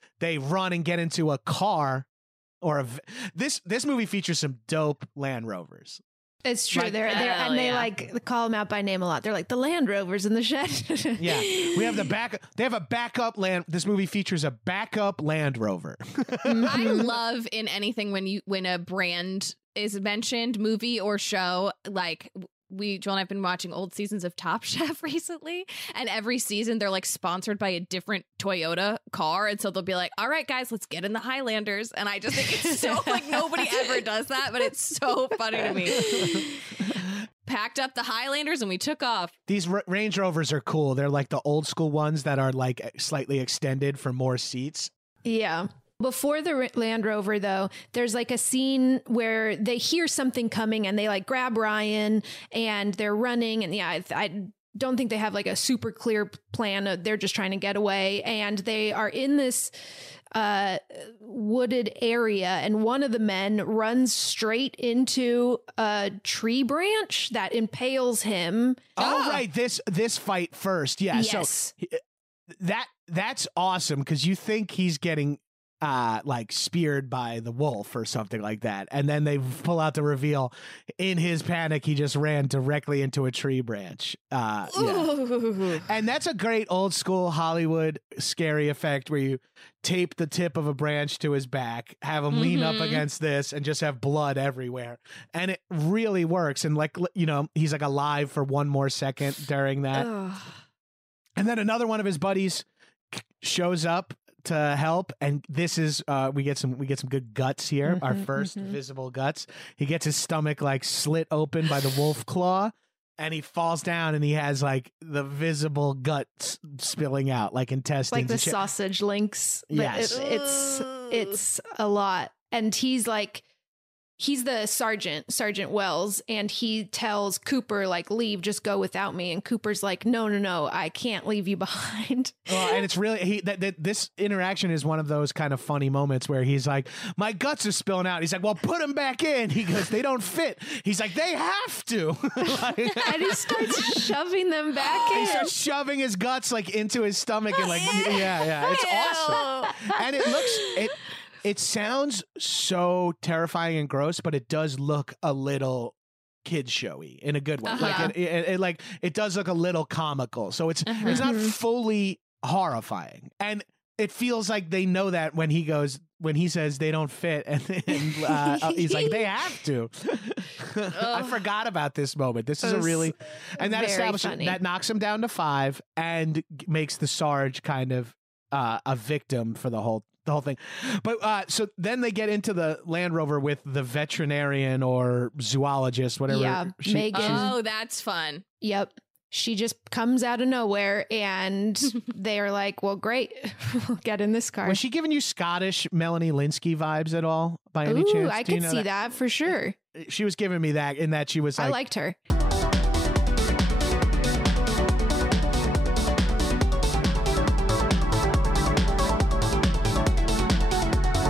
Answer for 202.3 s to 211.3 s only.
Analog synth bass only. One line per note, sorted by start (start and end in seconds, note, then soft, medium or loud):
202.40 202.47 E1 medium
202.51 202.58 E2 medium
202.62 202.68 E1 medium
202.83 202.90 E1 medium
202.94 203.01 E2 loud
203.05 203.12 E1 medium
203.27 203.33 B1 medium
203.37 203.44 B1 medium
203.48 203.55 B1 medium
203.70 203.76 B1 medium
203.81 203.87 B1 loud
203.91 203.98 B1 medium
204.13 204.20 B1 medium
204.24 204.30 F#1 loud
204.35 204.41 B1 medium
204.56 204.63 B1 medium
204.67 204.74 F#1 loud
204.78 204.84 B1 medium
204.99 205.06 B1 medium
205.10 205.17 B1 loud
205.21 205.28 B1 medium
205.43 205.49 B1 medium
205.53 205.60 B1 medium
205.64 205.71 B1 medium
205.86 205.92 B1 medium
205.96 206.03 B1 loud
206.07 206.14 B1 medium
206.29 206.35 B1 medium
206.40 206.46 B1 loud
206.50 206.57 F#1 medium
206.72 206.79 A1 medium
206.83 206.89 A1 loud
206.94 207.00 A1 medium
207.15 207.22 A1 medium
207.26 207.32 A1 loud
207.37 207.43 A1 medium
207.58 207.65 A1 medium
207.69 207.76 A2 loud
207.80 207.86 A1 medium
208.01 208.08 A1 medium
208.12 208.19 A2 loud
208.23 208.30 A1 medium
208.45 208.51 A1 medium
208.55 208.62 A1 loud
208.66 208.73 A1 medium
208.88 208.94 A1 medium
208.99 209.05 A1 loud
209.09 209.16 A1 medium
209.31 209.38 A1 medium
209.42 209.48 A2 medium
209.53 209.59 A1 medium
209.74 209.81 A1 medium
209.85 209.91 A2 loud
209.96 210.02 A1 medium
210.17 210.24 F#1 medium
210.28 210.35 F#1 loud
210.39 210.45 F#1 medium
210.60 210.67 F#1 medium
210.71 210.78 F#1 loud
210.82 210.89 F#1 medium
211.04 211.10 F#1 medium
211.15 211.21 F#2 loud
211.25 211.29 F#1 medium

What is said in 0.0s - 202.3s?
they run and get into a car or a v- this this movie features some dope land rovers It's true. Like- they're they're Hell and they yeah. like call them out by name a lot. They're like the Land Rovers in the shed. yeah we have the back they have a backup land this movie features a backup land rover I love in anything when you when a brand is mentioned, movie or show, like we Joel and I've been watching old seasons of Top Chef recently, and every season they're like sponsored by a different Toyota car, and so they'll be like, "All right, guys, let's get in the Highlanders," and I just think it's so like nobody ever does that, but it's so funny to me. Packed up the Highlanders and we took off. These R- Range Rovers are cool. They're like the old school ones that are like slightly extended for more seats. Yeah. Before the Land Rover, though, there's like a scene where they hear something coming and they like grab Ryan and they're running. And yeah, I, I don't think they have like a super clear plan. Uh, They're just trying to get away, and they are in this uh, wooded area, and one of the men runs straight into a tree branch that impales him. Oh, right. This this fight first. Yeah. Yes. So that that's awesome because you think he's getting uh like speared by the wolf or something like that. And then they pull out the reveal. In his panic he just ran directly into a tree branch. Uh yeah. and that's a great old school hollywood scary effect where you tape the tip of a branch to his back have him lean up Mhm. against this and just have blood everywhere. And it really works. And like you know he's like alive for one more second during that. And then another one of his buddies shows up to help and this is uh we get some we get some good guts here our Mhm, 1st mhm. visible guts he gets his stomach like slit open by the wolf claw and he falls down and he has like the visible guts spilling out like intestines like the sausage links. Yes. it- it's it's a lot, and he's like. He's the sergeant, Sergeant Wells, and he tells Cooper, like, leave, just go without me. And Cooper's like, no, no, no, I can't leave you behind. Well, and it's really he that, that this interaction is one of those kind of funny moments where he's like, "My guts are spilling out." He's like, "Well, put them back in." He goes, "They don't fit." He's like, "They have to." Like- and he starts shoving them back in. he starts shoving his guts like into his stomach and like yeah yeah it's awesome and it looks it it sounds so terrifying and gross but it does look a little kid showy in a good way. Uh-huh. like it, it, it like it does look a little comical. So it's it's not Mhm. fully horrifying. And it feels like they know that when he goes when he says they don't fit and, and uh, he's like they have to. I forgot about this moment. This is a really and that establishes funny. that knocks him down to five and makes the sarge kind of uh, a victim for the whole the whole thing but uh so then they get into the land rover with the veterinarian or zoologist whatever Yeah, Megan. Oh, that's fun. Yep. She just comes out of nowhere and they're like, well, great. we'll get in this car. was she giving you Scottish Melanie Lynskey vibes at all by any Ooh, chance? I Do you know see that? for sure. She was giving me that in that she was I liked her.